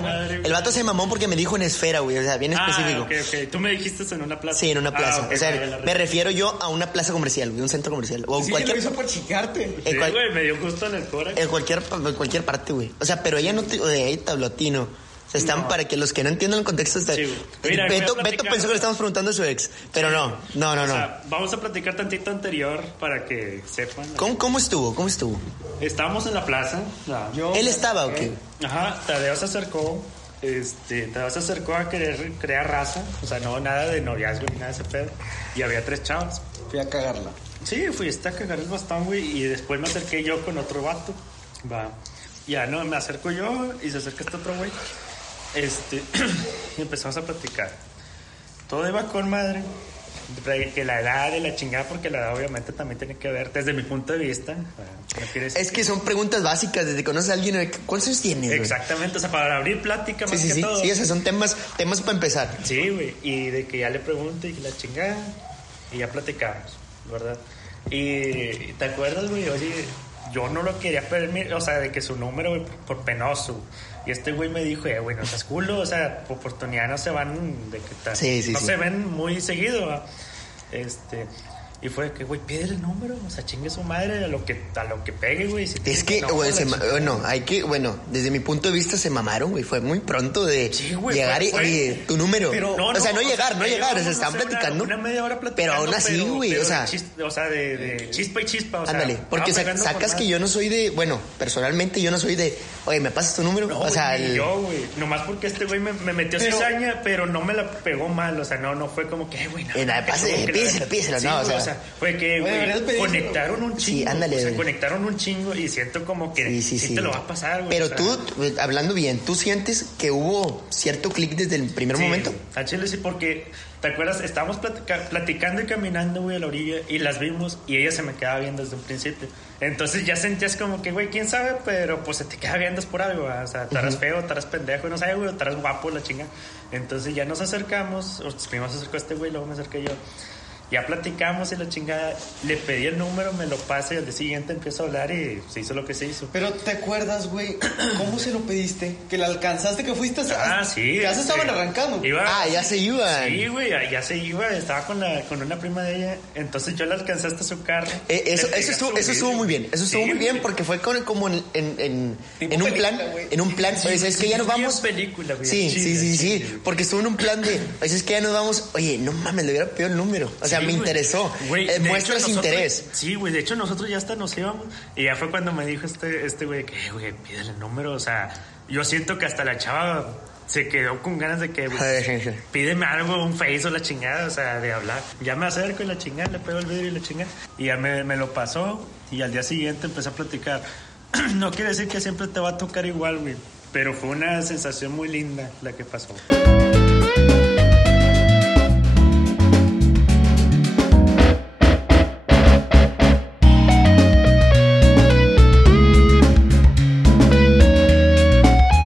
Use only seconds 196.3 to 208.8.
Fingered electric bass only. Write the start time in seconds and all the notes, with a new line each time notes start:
196.32 muted fingered electric bass stroke
196.45 A1
196.73 A1
197.17 C#2
197.58 G1
197.86 G1
198.28 A2
198.56 muted fingered electric bass stroke
198.69 B1
198.97 D2
199.39 F#2
199.81 C#2
200.09 C#2
200.52 D3
200.79 muted fingered electric bass stroke
200.92 E2
201.20 E2
201.63 E2
201.91 E2
202.31 C#2
202.46 C#2
202.74 C#2
203.01 C#2
203.42 B1
203.86 F#2
204.13 muted fingered electric bass stroke
204.26 B1
204.54 B2
204.97 B1
205.38 B1
205.66 C#2
206.08 C#2
206.50 C#2
206.78 C#3
207.20 C#2
207.61 D#2
207.88 D#2
208.31 A#1
208.59 muted fingered electric bass stroke
208.72 D#2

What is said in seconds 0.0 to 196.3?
Madre. El vato se mamó porque me dijo en esfera, güey. O sea, bien Ah, específico. ok, ok. Tú me dijiste en una plaza. Sí, en una plaza. Ah, ok, o sea, me re- refiero yo a una plaza comercial, güey, un centro comercial. O en Sí, cualquier, lo hizo por chicarte. en Sí, cual- güey, me dio gusto en el cora. en cualquier, en cualquier parte, güey. O sea, pero ella no te, o sea, ella te habló a ti, ¿no? O Están No. para que los que no entiendan el contexto están. Sí. Mira, Beto. Beto pensó que le estamos preguntando a su ex, pero no, no, no, O no. sea, vamos a platicar tantito anterior para que sepan. ¿Cómo, ¿Cómo estuvo? ¿Cómo estuvo? Estábamos en la plaza. la- ¿Él estaba o qué? Ajá, Tadeo se acercó. Este, Tadeo se acercó a querer crear raza. O sea, no nada de noviazgo ni nada de ese pedo. Y había tres chavas. Fui a cagarla. Sí, fui a cagar el bastón, güey. Y después me acerqué yo con otro vato. Va. Ya no, me acerco yo y se acerca este otro güey. Este, empezamos a platicar. Todo iba con madre. Re- Que la edad de la chingada, porque la edad obviamente también tiene que ver, desde mi punto de vista. no quiere decir- Es que son preguntas básicas. Desde que conoces a alguien, ¿cuántos años tienes? Exactamente, o sea, para abrir plática Sí, más sí, que sí. todo. Sí, o sea, son temas, temas para empezar. Sí, güey. Y de que ya le pregunto y la chingada. Y ya platicamos, ¿verdad? Y te acuerdas, güey, oye, yo no lo quería permitir, o sea, de que su número, güey, por penoso. Y este güey me dijo, eh, güey, no seas culo, o sea, oportunidades no se van, de que ta- Sí, sí, no sí. se ven muy seguido, ¿va? Este. Y fue que, güey, pide el número, o sea, chingue su madre a lo que, a lo que pegue, güey. si Es que, no, güey, la se ma- chingada. bueno, hay que, bueno, desde mi punto de vista se mamaron, güey. Fue muy pronto de Sí, güey, llegar fue- y, fue- oye, tu número. Pero- o sea, no llegar, no llegar, se estaban una- platicando. Una, media hora platicando. Pero aún así, pero- güey, pero o sea- chis- o sea, de, de chispa y chispa. O sea, Ándale, porque sa- sacas que yo no soy de, bueno, personalmente yo no soy de, oye, ¿me pasas tu número? No, o sea, el- yo, güey. Nomás porque este güey me, me metió Pero- cizaña, pero no me la pegó mal. O sea, no, no fue como que, "Eh, güey, no. Eh, pídeselo, pídeselo, no, o güey, sea. fue que, güey, conectaron un chingo. ándale, O sea, conectaron un chingo y siento como que Sí, sí, sí. te lo va a pasar, güey. Pero o sea, tú, eh, hablando bien, ¿tú sientes que hubo cierto clic desde el primer Sí, momento? A Chile sí, porque, ¿te acuerdas? Estábamos platica- platicando y caminando, güey, a la orilla y las vimos y ella se me quedaba viendo desde un principio. Entonces ya sentías como que, güey, quién sabe, pero pues se te queda viendo es por algo, ¿va? o sea, estarás feo, estarás pendejo, no sé, güey, estarás guapo, la chinga. Entonces ya nos acercamos, o primero se acercó este güey, luego me acerqué yo. Ya platicamos y la chingada, le pedí el número, me lo pasa y al día siguiente empiezo a hablar y se hizo lo que se hizo. Pero ¿te acuerdas, güey? ¿Cómo se lo pediste? ¿Que la alcanzaste? ¿Que fuiste a... Ah, sí. Ya se estaban arrancando. iba- Ah, ya se iban. Sí, güey, ya, se iba, estaba con, la, con una prima de ella, entonces yo la alcancé hasta su carro. Eh, eso, Le eso, estuvo, eso estuvo muy bien. Eso estuvo Sí, muy bien porque fue con- como en, en, en, Tipo en un película, plan. güey. En un plan. Sí, oye, es que ya nos sí, vamos. película, güey, Sí, sí, chile, sí, sí. chile. Porque estuvo en un plan de. Es que ya nos vamos. Oye, no mames, le hubiera pedido el número. O sea, me interesó. Güey, Eh, muestras hecho, nosotros- interés. Sí, güey, de hecho nosotros ya hasta nos íbamos. Y ya fue cuando me dijo este este güey que, "Eh, güey, pídele el número. O sea, yo siento que hasta la chava se quedó con ganas de que, güey, pídeme algo, un face o la chingada, o sea, de hablar. Ya me acerco y la chingada, le pego el vidrio y la chingada. Y ya me, me lo pasó y al día siguiente empecé a platicar. no quiere decir que siempre te va a tocar igual, güey. Pero fue una sensación muy linda la que pasó